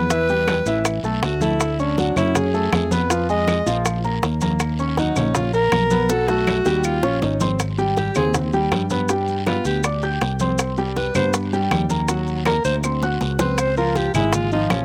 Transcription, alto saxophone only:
Already playing: B4
1.24 F#4
1.42 E4
1.80 D4
2.17 E4
2.36 G#4
2.74 G#4
2.93 B4
3.30 D#5
4.99 D#4
5.35 F4
5.54 A#4
6.10 A4
6.28 F#4
6.85 F4
7.22 D#4
7.98 G4
8.17 G#4
9.48 F4
9.66 G4
10.97 B4
11.15 C5
12.47 A#4
12.65 C5
13.40 B4
13.59 C5
13.78 A#4
13.96 G4
14.14 E4
14.34 F4
14.52 D#4
14.71 C#4

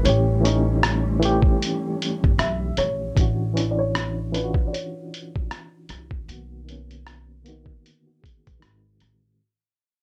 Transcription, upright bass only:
0.05 A1
2.24 G1
2.38 B1
2.77 A#1
3.17 A1
5.89 C2
6.28 B1
8.47 A#1
8.62 G#1
9.01 A1

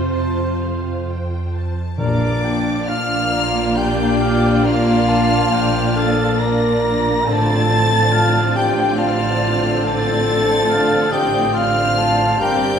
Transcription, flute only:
Already playing: C5
1.98 D5
2.88 F5
3.77 G5
4.65 F5
5.95 A5
6.38 A#5
7.26 A5
8.56 G5
8.98 F5
9.83 A5
11.12 G5
11.54 F5
12.40 G5

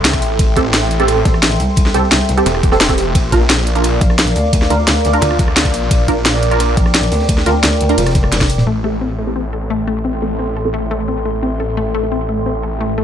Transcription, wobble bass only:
1.25 A1
1.60 C2
4.01 A#1
4.36 D2
6.77 A#1
7.12 D2
7.98 F1
8.32 F1

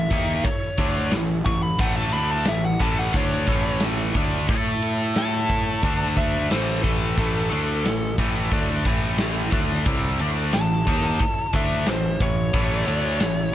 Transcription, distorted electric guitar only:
0.12 D#3 A#3 D#4
0.46 muted distorted electric guitar stroke
0.78 D3 A3 D4
1.12 A2 E3
1.47 A2 E3
1.80 A2 E3 A3
2.14 D3 A3 D4
2.47 A2 E3
2.80 A2 E3 A3
3.14 D3 A3 D4
3.47 A2 E3 A3
4.16 D3 A3 D4
4.49 A3 E4 A4
5.84 D3 A3 D4
6.50 A2 E3 A3
7.17 A2 E3 A3
7.50 D3 A3 D4
7.85 A2 E3
8.18 A2 E3 A3
8.52 D3 A3 D4
8.86 A2 E3 A3
9.52 D3 A3 D4
9.87 C3 G3 C4
10.20 D3 A3 D4
10.54 A2 E3
10.87 D#3 A#3 D#4
11.21 muted distorted electric guitar stroke
11.53 D3 A3 D4
11.88 A2 E3
12.22 A2 E3
12.53 A2 E3 A3
12.86 D3 A3 D4
13.20 A2 E3

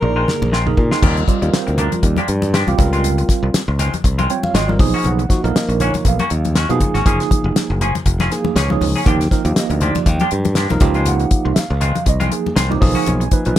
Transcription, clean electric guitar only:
0.02 muted clean electric guitar stroke
0.16 D#3 G#3 C4 F4
0.27 muted clean electric guitar stroke
0.52 D#3 G#3 C4 F4
0.66 muted clean electric guitar stroke
0.77 muted clean electric guitar stroke
0.91 G#3 C4 F4
1.02 F3 A#3 D4 G4
1.18 muted clean electric guitar stroke
1.42 muted clean electric guitar stroke
1.67 muted clean electric guitar stroke
1.78 F3 A#3 D4 G4
1.92 muted clean electric guitar stroke
2.03 muted clean electric guitar stroke
2.18 F3 A#3 D4 G4
2.29 muted clean electric guitar stroke
2.54 F3 A#3 D4 G4
2.69 muted clean electric guitar stroke
2.79 muted clean electric guitar stroke
2.93 G#3 C4 F4
3.18 muted clean electric guitar stroke
3.43 muted clean electric guitar stroke
3.68 muted clean electric guitar stroke
3.79 D#3 G#3 C4 F4
3.94 muted clean electric guitar stroke
4.04 muted clean electric guitar stroke
4.18 D#3 G#3 C4 F4
4.30 muted clean electric guitar stroke
4.54 D#3 G#3 C4 F4
4.69 muted clean electric guitar stroke
4.80 muted clean electric guitar stroke
4.94 A#3 C#4 F#4
5.19 muted clean electric guitar stroke
5.44 muted clean electric guitar stroke
5.69 muted clean electric guitar stroke
5.81 D#3 A#3 C#4 F#4
5.95 muted clean electric guitar stroke
6.06 muted clean electric guitar stroke
6.20 D#3 A#3 C#4 F#4
6.31 muted clean electric guitar stroke
6.56 D#3 A#3 C#4 F#4
6.70 muted clean electric guitar stroke
6.81 muted clean electric guitar stroke
6.94 A#3 C#4 F#4
7.06 F3 A#3 C#4 G#4
7.20 muted clean electric guitar stroke
7.46 muted clean electric guitar stroke
7.71 muted clean electric guitar stroke
7.81 F3 A#3 C#4 G#4
7.95 muted clean electric guitar stroke
8.06 muted clean electric guitar stroke
8.20 F3 A#3 C#4 G#4
8.31 muted clean electric guitar stroke
8.56 F3 A#3 C#4 G#4
8.71 muted clean electric guitar stroke
8.81 muted clean electric guitar stroke
8.96 A#3 C#4 G#4
9.06 F3 A#3 D4 G4
9.20 muted clean electric guitar stroke
9.45 muted clean electric guitar stroke
9.71 muted clean electric guitar stroke
9.81 F3 A#3 D4 G4
9.95 muted clean electric guitar stroke
10.06 muted clean electric guitar stroke
10.21 F3 A#3 D4 G4
10.32 muted clean electric guitar stroke
10.56 F3 A#3 D4 G4
10.70 muted clean electric guitar stroke
10.82 muted clean electric guitar stroke
10.95 G#3 C4 F4
11.20 muted clean electric guitar stroke
11.45 muted clean electric guitar stroke
11.70 muted clean electric guitar stroke
11.81 D#3 G#3 C4 F4
11.95 muted clean electric guitar stroke
12.06 muted clean electric guitar stroke
12.20 D#3 G#3 C4 F4
12.31 muted clean electric guitar stroke
12.56 D#3 G#3 C4 F4
12.70 muted clean electric guitar stroke
12.81 muted clean electric guitar stroke
12.95 A#3 C#4 F#4
13.20 muted clean electric guitar stroke
13.46 muted clean electric guitar stroke

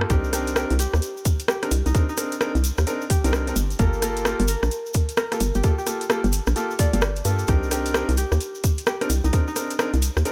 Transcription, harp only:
0.10 G4
0.33 G4
0.56 G4
0.79 G4
1.49 G4
1.86 D#4
2.09 D#4
3.10 G4
3.79 A#4
4.02 A#4
4.25 A#4
4.49 A#4
5.18 A#4
5.55 G4
5.78 G4
6.79 D5
7.48 G4
7.71 G4
7.95 G4
8.18 G4
8.87 G4
9.24 D#4
9.48 D#4

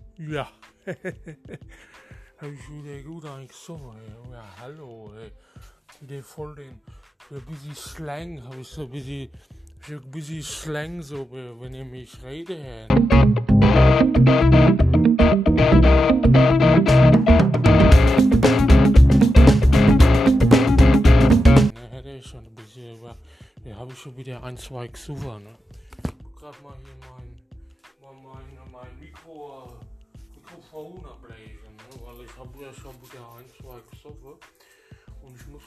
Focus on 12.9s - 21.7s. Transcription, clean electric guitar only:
12.97 A#3
13.12 A#3
13.23 G#3
13.49 muted clean electric guitar stroke
13.63 G#3
13.89 muted clean electric guitar stroke
14.00 C4
14.16 A#3
14.27 C4
14.53 muted clean electric guitar stroke
14.68 G3
14.79 muted clean electric guitar stroke
15.05 A#3
15.20 A#3
15.32 G3
15.58 muted clean electric guitar stroke
15.72 G3
15.99 muted clean electric guitar stroke
16.10 C4
16.24 A#3
16.35 C4
16.62 muted clean electric guitar stroke
16.77 G3
16.88 muted clean electric guitar stroke
17.14 A#3
17.28 A#3
17.39 G3
17.66 muted clean electric guitar stroke
17.80 G3
18.07 muted clean electric guitar stroke
18.18 C4
18.32 A#3
18.44 C4
18.70 muted clean electric guitar stroke
18.85 G#3
18.96 muted clean electric guitar stroke
19.22 A#3
19.37 A#3
19.49 G#3
19.74 muted clean electric guitar stroke
19.88 G#3
20.15 muted clean electric guitar stroke
20.27 C4
20.42 A#3
20.54 C4
20.79 muted clean electric guitar stroke
20.94 G#3
21.06 muted clean electric guitar stroke
21.31 A#3
21.46 A#3
21.57 G#3

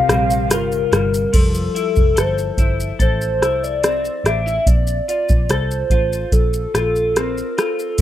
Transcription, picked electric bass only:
0.09 A#1
0.51 G1
0.92 G1
1.34 F1
1.97 F1
2.17 G1
2.58 G1
3.00 A1
3.42 C2
4.24 A1
4.67 A#1
5.30 A#1
5.49 C2
5.90 A1
6.32 A#1
6.75 A#1

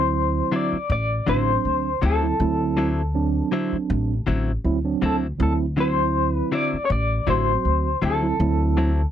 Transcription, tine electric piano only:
Already playing: F#3 C4 E4
1.27 F#3 C4 D4
2.22 F#3 C4 E4
2.40 F#3 C4 E4
3.14 F#3 C4 D4
4.64 F#3 C4 E4
4.84 F#3 C4 D4
5.39 F#3 C4 E4
5.77 F#3 C4 E4
7.27 F#3 C4 F#4
8.22 F#3 C4 E4
8.39 F#3 C4 E4

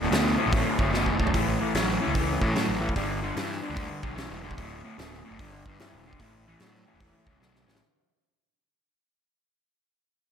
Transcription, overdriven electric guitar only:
Already playing: A2
0.11 D2 B2
0.38 D2 A2
0.53 D2 A2
0.79 D2 A2
0.92 D2 B2
1.19 D2 A2
1.33 A2 E3
1.60 A2 E3
1.75 A2 F#3
2.01 A2 E3
2.15 A2 E3
2.41 A2 E3
2.55 A2 F#3
2.81 A2 E3
2.96 G2 D3
3.23 G2 D3
3.35 G2 E3
3.62 G2 D3
3.76 G2 D3
4.03 G2 D3
4.16 G2 E3
4.43 G2 D3
4.57 D2 A2
4.84 D2 A2
4.98 D2 B2
5.25 D2 A2
5.39 G2 D3
5.66 G2 D3
5.80 G2 E3
6.07 G2 D3
6.21 A2 E3
6.47 A2 E3
6.61 A2 F#3
6.87 A2 E3
7.01 A2 E3
7.27 A2 E3
7.40 A2 F#3
7.66 A2 E3

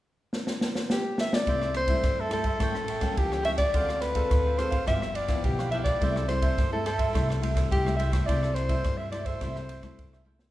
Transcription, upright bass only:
1.46 C2
2.04 G2
2.60 A1
3.17 C#2
3.74 D2
4.31 D2
4.88 G1
5.44 B1
6.01 C2
6.58 G2
7.14 C2
7.71 C2
8.28 C2
8.85 G2
9.42 C2
9.99 C2

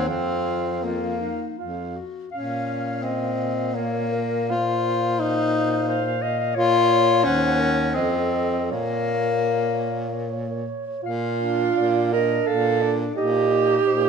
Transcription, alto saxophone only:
0.08 F5
0.85 F5
1.59 F5
2.33 F5
2.49 F5
2.66 F5
2.86 F5
3.03 F5
3.21 F5
3.36 F5
3.55 F5
3.73 F5
3.92 F5
4.11 F5
4.31 F5
4.48 F5
4.67 F5
4.85 F5
5.02 F5
5.20 F5
5.37 F5
5.55 F5
5.71 F5
5.87 F5
6.05 F5
6.22 F5
6.39 F5
6.56 C#5
6.75 C#5
6.91 C#5
7.10 C#5
7.26 F#5
7.44 F#5
7.60 F#5
7.79 F#5
7.95 D#5
8.14 D#5
8.31 D#5
8.51 D#5
8.70 C#5
8.91 C#5
9.12 C#5
9.31 C#5
9.51 C#5
9.71 C#5
9.90 C#5
10.10 C#5
10.28 C#5
10.48 C#5
10.67 C#5
10.86 C#5
11.03 F4
12.13 A#4
12.47 A4
13.16 G4

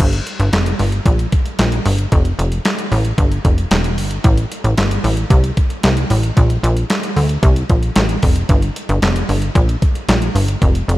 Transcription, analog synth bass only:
0.00 G1
0.40 G1
0.53 F1
0.79 G1
1.06 A#1
1.59 A#1
1.86 G1
2.12 F1
2.39 F1
2.92 A1
3.18 G1
3.45 F1
3.71 E1
3.98 G1
4.24 A1
4.64 A1
4.78 G1
5.04 A1
5.30 C2
5.84 C2
6.10 A1
6.37 A#1
6.63 A#1
7.16 D2
7.43 C2
7.70 A#1
7.96 A1
8.23 F1
8.49 G1
8.89 G1
9.02 F1
9.29 G1
9.55 A#1
10.09 A#1
10.35 G1
10.62 F1
10.88 F1

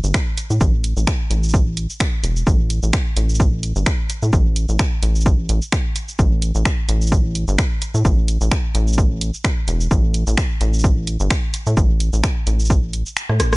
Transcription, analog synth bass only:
0.04 G1
0.50 A2
0.61 A1
0.97 A1
1.30 A1
2.24 E1
2.47 A1
2.83 A1
3.17 A1
3.76 G1
4.23 A2
4.33 A1
4.69 A1
5.03 A1
5.49 A1
6.19 A1
6.55 A1
6.89 A1
7.48 G1
7.94 A2
8.05 A1
8.41 A1
8.75 A1
9.68 E1
9.91 A1
10.27 A1
10.61 A1
11.20 G1
11.67 A2
11.77 A1
12.13 A1
12.47 A1
13.29 A2
13.40 A1

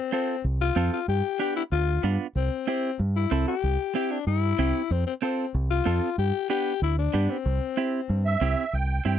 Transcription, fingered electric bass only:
0.44 C2
0.76 F2
1.08 G2
1.72 D2
2.04 G2
2.35 C2
2.99 G2
3.31 C2
3.63 C2
4.27 G2
4.59 C2
4.91 F2
5.54 C2
5.86 F2
6.18 G2
6.82 D2
7.14 G2
7.46 C2
8.09 G2
8.41 C2
8.73 C2
9.05 G2

